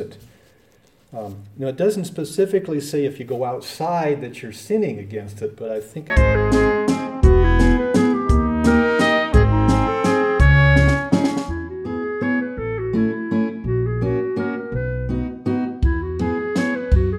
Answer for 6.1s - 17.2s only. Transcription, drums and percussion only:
6.17 kick medium
6.17 closed hi-hat soft
6.52 snare medium
6.52 closed hi-hat soft
6.88 snare medium
6.88 closed hi-hat medium
7.23 kick medium
7.23 closed hi-hat soft
7.60 snare medium
7.60 closed hi-hat soft
7.94 snare medium
7.94 closed hi-hat medium
8.29 kick medium
8.29 closed hi-hat soft
8.64 snare medium
8.64 closed hi-hat soft
8.99 snare medium
8.99 closed hi-hat medium
9.34 kick medium
9.34 closed hi-hat soft
9.69 snare medium
9.69 closed hi-hat soft
10.04 snare medium
10.04 closed hi-hat soft
10.40 kick medium
10.40 closed hi-hat soft
10.76 snare medium
10.88 snare medium
11.12 snare medium
11.24 snare medium
11.37 snare medium
15.83 kick medium
15.83 ride soft
16.19 ride soft
16.56 snare medium
16.56 ride soft
16.91 kick medium
16.91 ride soft

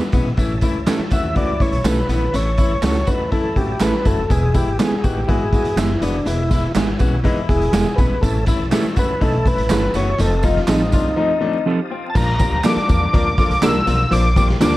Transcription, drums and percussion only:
0.12 kick medium
0.12 closed hi-hat medium
0.12 tambourine soft
0.37 kick loud
0.37 closed hi-hat medium
0.37 tambourine medium
0.61 kick medium
0.61 closed hi-hat medium
0.61 tambourine medium
0.86 snare loud
0.86 clap medium
0.86 closed hi-hat medium
0.86 tambourine medium
1.11 kick medium
1.11 closed hi-hat medium
1.11 tambourine medium
1.36 kick medium
1.36 closed hi-hat medium
1.60 kick medium
1.60 closed hi-hat medium
1.60 tambourine soft
1.72 closed hi-hat medium
1.85 snare loud
1.85 clap loud
1.85 closed hi-hat medium
1.85 tambourine loud
2.09 closed hi-hat medium
2.09 tambourine soft
2.34 closed hi-hat medium
2.34 tambourine medium
2.58 kick medium
2.58 closed hi-hat medium
2.58 tambourine medium
2.83 snare loud
2.83 clap medium
2.83 closed hi-hat medium
2.83 tambourine medium
2.95 closed hi-hat medium
3.07 kick medium
3.07 closed hi-hat medium
3.07 tambourine medium
3.32 kick medium
3.32 closed hi-hat medium
3.56 kick medium
3.56 closed hi-hat medium
3.80 snare loud
3.80 clap loud
3.80 closed hi-hat medium
3.80 tambourine loud
4.05 kick medium
4.05 closed hi-hat medium
4.05 tambourine soft
4.30 kick loud
4.30 closed hi-hat medium
4.30 tambourine medium
4.54 kick medium
4.54 closed hi-hat medium
4.54 tambourine medium
4.79 snare loud
4.79 clap medium
4.79 closed hi-hat medium
4.79 tambourine medium
5.04 kick medium
5.04 closed hi-hat medium
5.04 tambourine medium
5.29 kick medium
5.29 closed hi-hat medium
5.53 kick medium
5.53 closed hi-hat medium
5.53 tambourine soft
5.65 closed hi-hat medium
5.77 snare loud
5.77 clap loud
5.77 closed hi-hat medium
5.77 tambourine loud
6.02 closed hi-hat medium
6.02 tambourine soft
6.26 closed hi-hat medium
6.26 tambourine medium
6.51 kick medium
6.51 snare soft
6.51 closed hi-hat medium
6.51 tambourine medium
6.75 snare loud
6.75 clap medium
6.75 closed hi-hat medium
6.75 tambourine medium
6.99 kick medium
6.99 closed hi-hat medium
6.99 tambourine medium
7.25 kick medium
7.25 closed hi-hat medium
7.49 kick medium
7.49 closed hi-hat medium
7.49 tambourine soft
7.61 closed hi-hat medium
7.73 snare loud
7.73 clap loud
7.73 closed hi-hat medium
7.73 tambourine loud
7.98 kick medium
7.98 closed hi-hat medium
7.98 tambourine soft
8.23 kick loud
8.23 closed hi-hat medium
8.23 tambourine medium
8.46 kick medium
8.46 snare soft
8.46 closed hi-hat medium
8.46 tambourine medium
8.72 snare loud
8.72 clap medium
8.72 closed hi-hat medium
8.72 tambourine medium
8.96 kick medium
8.96 closed hi-hat medium
8.96 tambourine medium
9.21 kick medium
9.21 closed hi-hat medium
9.21 tambourine soft
9.46 kick medium
9.46 closed hi-hat medium
9.46 tambourine soft
9.58 closed hi-hat medium
9.70 snare loud
9.70 clap loud
9.70 closed hi-hat medium
9.70 tambourine loud
9.94 closed hi-hat medium
9.94 tambourine soft
10.19 closed hi-hat medium
10.19 tambourine medium
10.43 kick medium
10.43 snare soft
10.43 closed hi-hat medium
10.43 tambourine medium
10.57 snare soft
10.68 snare loud
10.68 clap medium
10.68 closed hi-hat medium
10.68 tambourine medium
10.92 kick medium
10.92 closed hi-hat medium
10.92 tambourine medium
12.15 kick loud
12.15 crash loud
12.15 tambourine medium
12.39 kick loud
12.39 closed hi-hat medium
12.39 tambourine medium
12.64 snare loud
12.64 clap medium
12.64 closed hi-hat loud
12.64 tambourine medium
12.77 closed hi-hat medium
12.89 kick medium
12.89 closed hi-hat medium
12.89 tambourine medium
13.14 kick loud
13.14 closed hi-hat medium
13.14 tambourine soft
13.38 kick medium
13.38 closed hi-hat medium
13.38 tambourine soft
13.51 closed hi-hat medium
13.63 snare loud
13.63 clap loud
13.63 closed hi-hat medium
13.63 tambourine loud
13.87 closed hi-hat medium
13.87 tambourine soft
14.12 closed hi-hat medium
14.12 tambourine medium
14.36 kick medium
14.36 closed hi-hat medium
14.36 tambourine medium
14.49 snare soft
14.61 snare loud
14.61 clap medium
14.61 closed hi-hat loud
14.61 tambourine loud
14.73 closed hi-hat medium

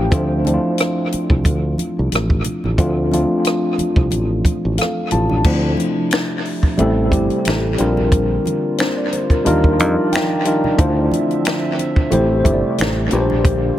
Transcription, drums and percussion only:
0.11 kick loud
0.11 closed hi-hat medium
0.11 muted conga soft
0.45 closed hi-hat medium
0.45 muted conga soft
0.45 high conga medium
0.78 cross-stick loud
0.78 closed hi-hat medium
1.12 closed hi-hat medium
1.30 kick medium
1.44 kick medium
1.44 closed hi-hat medium
1.44 muted conga soft
1.44 high conga medium
1.44 low conga medium
1.78 closed hi-hat medium
1.78 muted conga soft
1.78 high conga medium
2.12 cross-stick loud
2.12 closed hi-hat medium
2.12 high conga soft
2.30 kick medium
2.44 closed hi-hat medium
2.44 low conga medium
2.64 low conga medium
2.78 kick loud
2.78 closed hi-hat medium
3.11 closed hi-hat medium
3.11 high conga medium
3.45 cross-stick medium
3.45 closed hi-hat medium
3.45 muted conga soft
3.78 closed hi-hat medium
3.78 muted conga soft
3.78 high conga soft
3.96 kick medium
4.11 closed hi-hat medium
4.11 high conga medium
4.11 low conga medium
4.44 kick medium
4.44 closed hi-hat medium
4.44 muted conga soft
4.44 high conga medium
4.78 cross-stick loud
4.78 closed hi-hat medium
4.78 muted conga soft
4.78 high conga soft
5.11 closed hi-hat medium
5.11 low conga medium
5.29 low conga medium
5.44 kick loud
5.44 crash medium
5.44 muted conga soft
5.77 closed hi-hat soft
5.77 high conga medium
6.11 finger snap medium
6.11 snare loud
6.11 closed hi-hat medium
6.45 open hi-hat soft
6.63 kick medium
6.78 closed hi-hat medium
6.78 muted conga soft
6.78 high conga medium
6.78 low conga medium
7.11 kick medium
7.11 closed hi-hat medium
7.11 high conga medium
7.30 closed hi-hat soft
7.45 finger snap medium
7.45 snare medium
7.45 closed hi-hat medium
7.45 muted conga soft
7.45 high conga medium
7.78 closed hi-hat medium
7.78 muted conga soft
7.97 low conga medium
8.12 kick loud
8.12 closed hi-hat medium
8.12 muted conga soft
8.46 closed hi-hat medium
8.46 muted conga soft
8.46 high conga medium
8.78 finger snap medium
8.78 snare loud
8.78 closed hi-hat medium
8.78 muted conga soft
9.13 closed hi-hat medium
9.13 muted conga soft
9.30 kick medium
9.30 closed hi-hat soft
9.46 closed hi-hat medium
9.46 muted conga soft
9.46 high conga medium
9.46 low conga medium
9.64 kick medium
9.79 closed hi-hat medium
9.79 high conga medium
10.12 finger snap medium
10.12 snare loud
10.12 closed hi-hat medium
10.12 high conga medium
10.45 closed hi-hat medium
10.45 muted conga soft
10.64 low conga medium
10.79 kick loud
10.79 closed hi-hat medium
11.12 closed hi-hat medium
11.12 muted conga soft
11.12 high conga medium
11.31 closed hi-hat soft
11.45 finger snap medium
11.45 snare loud
11.45 closed hi-hat medium
11.45 muted conga soft
11.79 closed hi-hat medium
11.79 muted conga soft
11.96 kick medium
12.12 closed hi-hat medium
12.12 muted conga soft
12.12 high conga medium
12.12 low conga medium
12.45 kick medium
12.45 closed hi-hat medium
12.45 muted conga soft
12.45 high conga medium
12.78 finger snap medium
12.78 snare loud
12.78 closed hi-hat medium
12.78 high conga medium
13.11 closed hi-hat medium
13.11 muted conga soft
13.30 low conga medium
13.45 kick loud
13.45 closed hi-hat medium

